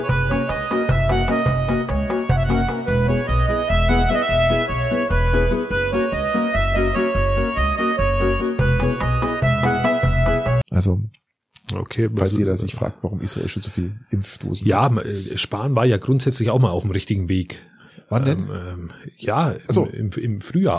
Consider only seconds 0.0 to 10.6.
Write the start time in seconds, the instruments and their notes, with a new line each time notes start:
0.03 accordion C#5
0.09 upright bass F#1, accordion B4, darbuka dum
0.30 nylon-string guitar A#3 C#4 F#4 A#4, accordion C#5, darbuka tek
0.48 upright bass C#2, accordion D#5, darbuka tek
0.70 nylon-string guitar A#3 C#4 F#4 A#4, darbuka tek
0.81 darbuka tek
0.89 upright bass F#1, accordion E5, darbuka dum
1.09 nylon-string guitar A#3 C#4 F#4 A#4, accordion F#5, darbuka tek
1.28 nylon-string guitar A#3 C#4 F#4 A#4, accordion D#5, darbuka tek
1.46 upright bass F#1, darbuka dum
1.58 darbuka tek
1.69 nylon-string guitar A#3 C#4 F#4 A#4, darbuka tek
1.89 upright bass C#2, accordion C#5, darbuka tek
1.99 darbuka tek
2.09 nylon-string guitar A#3 C#4 F#4 A#4, darbuka tek
2.20 darbuka tek
2.29 upright bass F#1, accordion F#5, darbuka dum
2.36 accordion E5
2.44 accordion F#5
2.48 nylon-string guitar A#3 C#4 F#4 A#4, darbuka tek
2.68 nylon-string guitar A#3 C#4 F#4 A#4, darbuka tek
2.78 darbuka tek
2.87 upright bass E1, accordion B4
3.08 nylon-string guitar B3 E4 G#4 B4, accordion C#5
3.27 upright bass B1, accordion D#5
3.47 nylon-string guitar B3 E4 G#4 B4, accordion D#5
3.69 upright bass E1, accordion E5
3.88 nylon-string guitar B3 E4 G#4 B4, accordion F#5
4.09 nylon-string guitar B3 E4 G#4 B4, accordion E5
4.14 accordion D#5
4.21 accordion E5
4.29 upright bass E1
4.49 nylon-string guitar B3 E4 G#4 B4
4.68 upright bass B1, accordion C#5
4.91 nylon-string guitar B3 E4 G#4 B4
5.10 upright bass E1, accordion B4
5.33 nylon-string guitar B3 E4 G#4 B4
5.50 nylon-string guitar B3 E4 G#4 B4
5.70 upright bass F#1, accordion B4
5.92 nylon-string guitar A#3 C#4 F#4 A#4, accordion C#5
6.12 upright bass C#2, accordion D#5
6.34 nylon-string guitar A#3 C#4 F#4 A#4
6.53 upright bass F#1, accordion E5
6.74 nylon-string guitar A#3 C#4 F#4 A#4, accordion D#5
6.94 nylon-string guitar A#3 C#4 F#4 A#4, accordion C#5
7.15 upright bass F#1
7.36 nylon-string guitar A#3 C#4 F#4 A#4
7.56 upright bass C#2, accordion D#5
7.77 nylon-string guitar A#3 C#4 F#4 A#4, accordion D#5
7.98 upright bass F#1, accordion C#5
8.19 nylon-string guitar A#3 C#4 F#4 A#4
8.39 nylon-string guitar A#3 C#4 F#4 A#4
8.59 upright bass E1, accordion B4, darbuka dum
8.70 darbuka tek
8.80 nylon-string guitar B3 E4 G#4 B4, accordion C#5, darbuka tek
9.00 upright bass B1, accordion D#5, darbuka tek
9.21 nylon-string guitar B3 E4 G#4 B4, darbuka tek
9.33 darbuka tek
9.42 upright bass E1, accordion E5, darbuka dum
9.63 nylon-string guitar B3 E4 G#4 B4, accordion F#5, darbuka tek
9.83 nylon-string guitar B3 E4 G#4 B4, accordion E5, darbuka tek
10.03 upright bass E1, darbuka dum
10.15 darbuka tek
10.26 nylon-string guitar B3 E4 G#4 B4, darbuka tek
10.46 upright bass B1, accordion C#5, darbuka tek